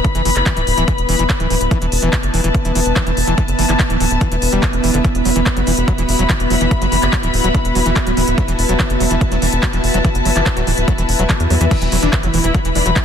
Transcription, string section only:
Already playing: E4 B4 E5 B5
1.87 A5
5.20 B5
8.53 A5
11.87 B5

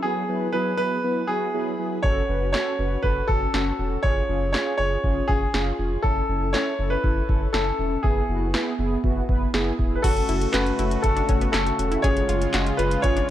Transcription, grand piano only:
0.02 G#4
0.53 B4
0.77 B4
1.27 G#4
2.03 C#5
2.53 C#5
3.03 B4
3.28 A4
4.03 C#5
4.53 C#5
4.78 C#5
5.28 G#4
6.03 A4
6.53 C#5
6.90 B4
7.53 A4
8.03 G#4
9.95 B4
10.02 A4
10.52 B4
11.02 A4
11.52 A4
12.02 C#5
12.77 B4
13.02 C#5

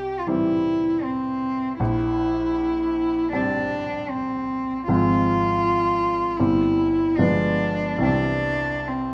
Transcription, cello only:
Already playing: G4
0.19 F4
0.27 E4
1.04 C4
1.80 E4
3.32 D4
4.10 C4
4.88 F4
6.37 E4
7.17 D4
8.02 D4
8.88 C4

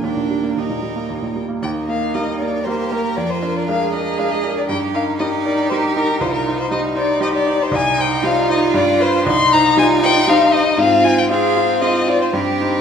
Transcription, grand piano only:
0.03 D#2
0.16 A#2
0.30 G3
0.43 A#3
0.56 D#2
0.70 A#2
0.83 G3
0.96 A#3
1.09 D#2
1.22 A#2
1.36 G3
1.49 A#3
1.62 D#2
1.88 A#3 A#4
2.15 G3 A#3 A#4
2.41 A#3 A#4
2.67 G3 A#3 A#4
2.92 A#3 A#4
3.17 F2
3.42 D4 A#4
3.68 G#3 D4 A#4
3.93 D4 A#4
4.18 G#3 D4 A#4
4.44 D4 A#4
4.69 G2
4.94 D#4 A#4
5.20 G3 D#4 A#4
5.45 D#4 A#4
5.71 G3 D#4 A#4
5.96 D#4 A#4
6.21 C2
6.46 D#4 C5
6.71 G3 D#4 C5
6.95 D#4 C5
7.21 G3 D#4 C5
7.46 D#4 C5
7.71 C2
7.98 D#4 C5
8.23 G3 D#4 C5
8.49 D#4 C5
8.74 G2
9.00 F4 B4
9.26 C2
9.52 D#4 C5
9.77 G3 D#4 C5
10.02 D#4 C5
10.27 G3 D#4 C5
10.53 D#4 C5
10.77 G#2
11.04 F4 C5
11.30 C4 F4 C5
11.56 F4 C5
11.81 C4 F4 C5
12.08 F4 C5
12.33 G2
12.60 D#4 C5

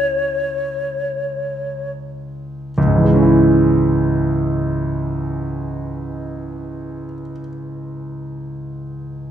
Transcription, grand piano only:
Already playing: C#2 G#3 C#4 E4
2.78 C#2
2.86 G#2
2.96 E3
3.04 G#3
3.13 C#4
3.22 E4

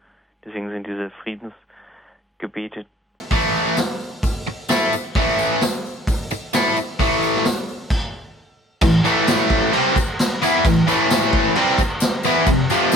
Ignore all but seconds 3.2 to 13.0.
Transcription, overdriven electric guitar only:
3.31 A2 E3 A3
4.47 muted overdriven electric guitar stroke
4.69 A3 E4 A4
4.93 muted overdriven electric guitar stroke
5.16 A2 E3 A3
6.32 muted overdriven electric guitar stroke
6.54 A3 E4 A4
6.77 muted overdriven electric guitar stroke
6.99 A2 E3 A3
8.82 A2 E3
9.04 A2 E3 A3
9.73 C3 G3 C4
10.42 E3 B3 E4
10.64 A2 E3
10.87 A2 E3 A3
11.56 C3 G3 C4
12.25 E3 B3 E4
12.48 F2 C3
12.70 F2 C3 F3

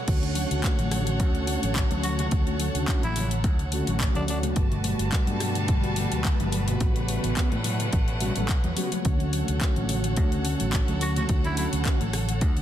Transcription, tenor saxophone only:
2.04 F#4
2.19 F#4
3.04 E4
4.16 D4
4.29 D4
11.02 F#4
11.18 F#4
11.45 E4
11.58 E4

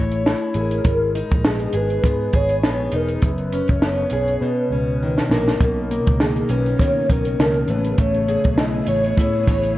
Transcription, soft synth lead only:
Already playing: C#5
0.57 A#4
1.46 G#4
1.76 B4
2.35 C#5
2.96 A#4
3.25 B4
3.71 C#5
3.83 C#5
4.41 B4
5.33 A#4
6.20 G#4
6.50 B4
6.80 C#5
7.10 A#4
7.70 B4
8.00 C#5
8.59 D#5
8.88 C#5
9.18 C#5

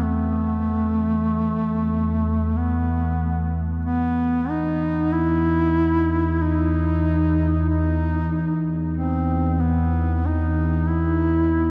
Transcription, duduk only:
0.02 A3
2.57 B3
3.85 B3
4.49 D#4
5.13 E4
6.42 D#4
7.69 D#4
8.97 C4
9.61 B3
10.26 D#4
10.89 E4

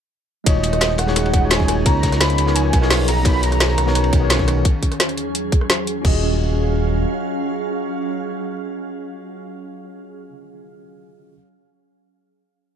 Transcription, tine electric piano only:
0.44 G#3 D#4 F4 F#4
0.48 C#5
1.07 G#3 D#4 F#4 G#4 C#5
1.41 G#3 D#4 F4 F#4
1.45 C#5
1.84 B3 D#4 F4 A#4
1.88 C#5
2.46 B3 D#4 F4 A#4 C#5
2.81 B3 D#4 F4 A#4 C#5
3.23 B3 D#4 F#4 A#4
3.27 C#5
3.86 B3 D#4 F#4 A#4 C#5
4.20 B3 D#4 F#4 A#4
4.24 C#5
6.02 C#4 F4 F#4
6.06 G#4 D#5

